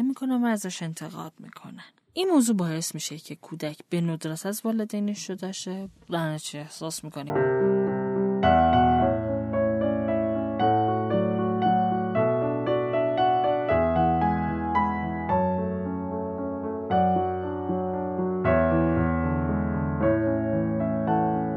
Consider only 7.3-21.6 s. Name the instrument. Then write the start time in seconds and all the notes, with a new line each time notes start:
grand piano
Already playing: D4 A#4 D5
7.35 C3
7.60 G3
7.87 C3
8.16 G3
8.43 E2 D5 E5 F#5
8.73 B2 F#5
8.99 A2 C#5 E5
9.28 C#4
9.53 E4 C#5
9.81 C#4 D5
10.08 E4 E5
10.35 C#4
10.59 A2 A4 F#5
10.88 F#4
11.10 F#3 D5
11.38 F#4
11.62 F#5
11.66 F#3
11.92 F#4
12.15 B2 A4 E5
12.42 D4
12.66 F#4 D5
12.93 D4 E5
13.17 F#4 F#5
13.44 D4 D5
13.68 E2 G#4 E5
13.95 E3 F#5
14.21 G#3 G#5
14.48 E3
14.75 G#3 B5
15.02 E3
15.29 F#2 C#5 A5
15.58 A3
15.85 C#4
16.11 A3
16.38 C#4
16.63 A3
16.90 F#2 D5 F#5
17.16 F#3
17.43 D4
17.69 F#3
17.93 D4
18.18 F#3
18.44 E2 C#5 E5
18.71 E3
18.96 E2
19.24 D3
19.49 G#3
19.74 D3
20.01 A2 E4 C#5
20.26 C#4
20.53 E3
20.80 C#4 E5
21.07 E3 A4 F#5 A5
21.34 C#4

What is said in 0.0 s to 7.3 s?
می‌کنن و ازش انتقاد می‌کنن. این موضوع باعث میشه که کودک به ندرت از والدینش شده شه چه احساس می‌کنه